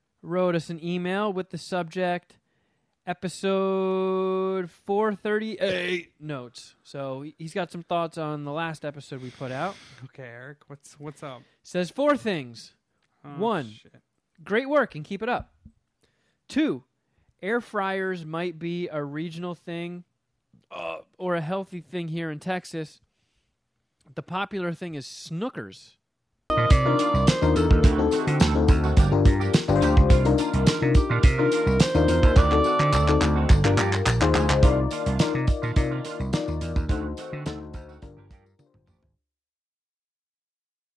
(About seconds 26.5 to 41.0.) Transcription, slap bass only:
26.57 A#2
26.71 C3
27.14 C2
27.42 D#2
27.55 E2
27.71 D#2
27.84 D2
28.27 D3
28.41 D2
28.69 D2
28.97 G1
29.12 G1
29.25 G2
29.68 G1
29.82 D2
29.97 C#2
30.10 C2
30.54 C2
30.82 C3
31.10 A#2
31.24 C3
31.66 C2
31.95 D#2
32.08 E2
32.23 D#2
32.36 D2
32.79 D3
32.93 D2
33.21 D2
33.50 G1
33.64 G1
33.78 G2
34.06 A#1
34.21 D#2
34.35 D2
34.49 C#2
34.63 C2
35.06 C2
35.20 muted slap bass stroke
35.35 C3
35.63 A#2
35.76 C3
36.20 C2
36.48 D#2
36.61 E2
36.76 D#2
36.89 D2
37.33 D3
37.46 D2
37.74 D2
38.03 G1
38.17 G1
38.31 G2
38.74 G1
38.87 A1
39.03 G#1

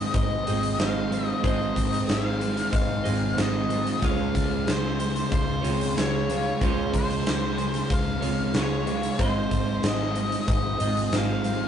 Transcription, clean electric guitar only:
Already playing: G#3 C4 F4 C5 D#5
0.47 G#3 C4 F4 C5 D#5
0.78 G#3 C4 F4 C5 D#5
1.42 G#3 C4 F4 C5 D#5
3.04 G#3 C4 F4 C5 D#5
3.36 G#3 C4 F4 C5 D#5
4.00 C#3 G#3 F4 G#4 C#5
5.62 C#3 G#3 C4 F4 G#4 C#5
5.96 C#3 G#3 F4 G#4 C#5
6.60 C#3 G#3 F4 G#4 C#5
8.21 C#3 G#3 C4 F4 G#4 C#5
8.54 C#3 G#3 F4 G#4 C#5
9.19 G#3 C4 F4 C5 D#5
10.80 G#3 C4 F4 C5 D#5
11.11 G#3 C4 F4 C5 D#5

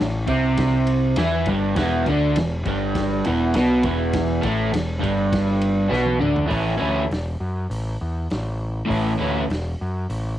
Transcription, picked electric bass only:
0.00 A1
0.28 C2
1.17 E2
1.47 G1
1.77 E1
2.07 D2
2.36 E1
2.65 G1
3.27 E1
3.55 B1
3.84 E1
4.43 A1
4.73 E1
5.03 G1
5.91 B1
6.22 D2
6.51 A1
6.81 D2
7.09 E1
7.40 F#2
7.70 A1
8.01 E2
8.31 A1
8.90 A1
9.19 D2
9.48 E1
9.81 F#2
10.09 A1

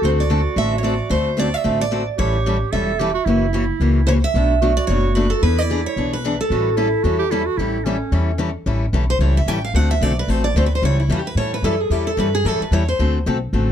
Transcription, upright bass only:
0.02 D2
0.56 A1
1.10 D2
1.65 A1
2.18 A1
2.73 E1
3.26 F#1
3.80 C#2
4.34 B1
4.88 F#1
5.42 E2
5.96 B1
6.50 A1
7.04 E2
7.57 A1
8.12 E2
8.66 A1
8.93 B1
9.19 C#2
9.46 A1
9.74 D2
10.01 B1
10.28 A1
10.55 D2
10.82 C#2
11.09 E2
11.35 A2
11.62 F#2
11.90 E2
12.17 G2
12.44 F#2
12.60 muted upright bass stroke
12.71 E2
12.99 D2
13.26 B1
13.53 A1

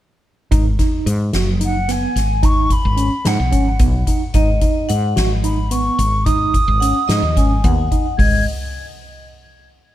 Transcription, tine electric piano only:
0.51 D#4
0.79 D#4
1.34 F#4
1.61 D#4
1.89 B3
2.43 D#4
2.97 C#4
3.25 D#4
3.52 C#4
3.79 B3
4.08 D#4
4.35 D#4
4.61 D#4
5.16 F#4
5.44 D#4
5.71 B3
6.26 D#4
6.81 C#4
7.09 D#4
7.37 C#4
7.64 B3
7.92 D#4
8.18 G#3

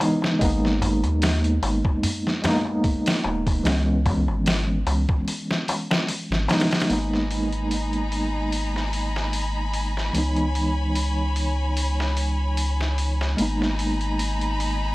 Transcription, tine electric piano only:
0.00 E3 G#3 B3 D#4
0.39 G#3 A#3 B3
0.45 D#4
2.42 G#3 A#3 B3
2.47 D#4
3.63 E3 G#3 B3
3.68 C#4
6.48 E3 G#3 B3 D#4
6.88 G#3 A#3 B3
6.93 D#4
10.13 E3 G#3 B3
10.18 D#4
13.37 G#3 A#3 B3
13.42 D#4

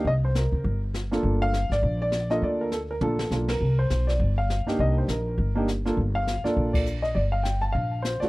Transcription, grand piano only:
0.07 D#5
0.25 C5
0.36 A#4
1.11 A#3 D4 F4 A4
1.42 F5
1.72 D5
2.02 D5
2.30 A#3 D4 F4 A4 D#5
2.43 D5
2.61 A#4
2.72 A4
2.91 A#4
3.01 A#3 D4 F4 A4
3.31 A#3 D4 F4 A4
3.50 A#4
3.79 C5
4.07 D5
4.38 F5
4.67 A#3 D4 D#4 G4
4.80 D#5
4.93 A#4
4.98 C5
5.10 A#4
5.55 A#3 D4 D#4 G4
5.85 A#3 D4 F4 A4
6.15 F5
6.44 A#3 D4 F4 A4 D5
6.73 D5
7.02 D#5
7.15 D5
7.32 F5
7.43 G5
7.62 A5
7.72 F5
8.02 C5
8.20 A3 C4 F4 F#4 D5

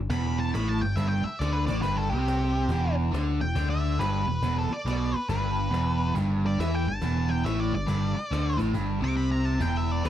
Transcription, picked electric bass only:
0.10 E1
0.54 A1
0.82 G1
0.97 G1
1.24 muted picked electric bass stroke
1.40 D2
1.68 A1
1.83 G1
2.11 C2
2.69 E1
3.13 D2
3.40 E1
3.56 D2
3.98 G1
4.27 E1
4.42 E1
4.70 muted picked electric bass stroke
4.85 B1
5.14 muted picked electric bass stroke
5.29 G1
5.71 E1
6.15 G1
6.59 E2
6.87 G1
7.02 E1
7.45 A1
7.73 G1
7.87 G1
8.16 muted picked electric bass stroke
8.31 D2
8.59 A1
8.74 G1
9.02 C2
9.60 E1
10.04 D2

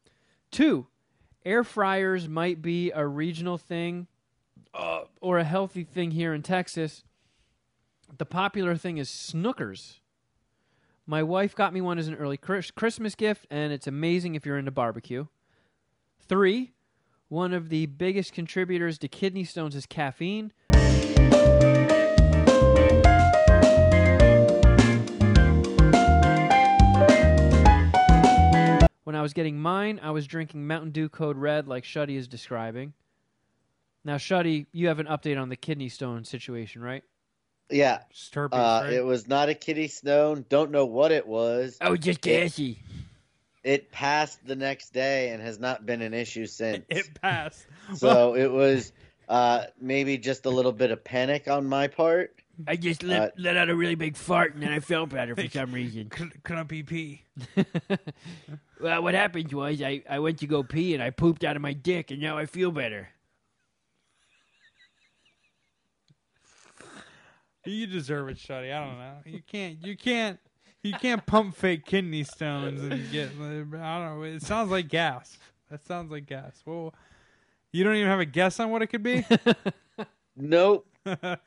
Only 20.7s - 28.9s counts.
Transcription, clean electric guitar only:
20.72 D#4 A4 D5
20.87 muted clean electric guitar stroke
21.02 muted clean electric guitar stroke
21.16 D#4 A4 D5
21.31 muted clean electric guitar stroke
21.45 muted clean electric guitar stroke
21.59 D#4 A4 D5
21.74 D#4 A4 D5
21.88 D#4 A4 D5
22.03 muted clean electric guitar stroke
22.17 muted clean electric guitar stroke
22.31 D#4 A4 D5
22.61 muted clean electric guitar stroke
22.74 D#4 A4 D5
22.89 muted clean electric guitar stroke
23.04 D#4 G#4 C5
23.18 muted clean electric guitar stroke
23.33 muted clean electric guitar stroke
23.48 D#4 G#4 C5
23.62 muted clean electric guitar stroke
23.76 muted clean electric guitar stroke
23.91 D#4 G#4 C5
24.05 D#4 G#4 C5
24.20 F4 G#4 D5
24.34 muted clean electric guitar stroke
24.49 muted clean electric guitar stroke
24.63 F4 G#4 D5
24.78 F4 G#4 D5
24.93 muted clean electric guitar stroke
25.07 muted clean electric guitar stroke
25.21 F4 G#4 D5
25.35 F4 G4 C5
25.49 muted clean electric guitar stroke
25.63 muted clean electric guitar stroke
25.78 F4 G4 C5
25.92 muted clean electric guitar stroke
26.07 muted clean electric guitar stroke
26.21 F4 G4 C5
26.36 F4 G4 C5
26.50 F4 G4 C5
26.65 muted clean electric guitar stroke
26.79 muted clean electric guitar stroke
26.94 F4 G4 C5
27.08 F4 G4 C5
27.23 muted clean electric guitar stroke
27.37 muted clean electric guitar stroke
27.52 F4 G4 C5
27.66 D4 G#4 B4
27.81 muted clean electric guitar stroke
27.95 muted clean electric guitar stroke
28.09 D4 G#4 B4
28.24 muted clean electric guitar stroke
28.38 muted clean electric guitar stroke
28.53 D4 G#4 B4
28.67 D4 G#4 B4
28.81 muted clean electric guitar stroke

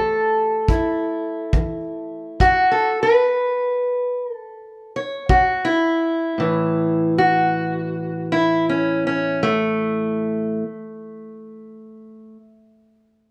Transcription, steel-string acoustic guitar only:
Already playing: E3 A3 A4
0.69 E2 E4
1.54 E3
2.40 A2 F#4
2.71 A4
3.03 B4
4.33 A4
4.96 C#5
5.29 A#2 F#4
5.65 E4
6.38 A2 E3
7.18 F#4
8.32 E4
8.69 C#4
9.07 C#4
9.43 A3

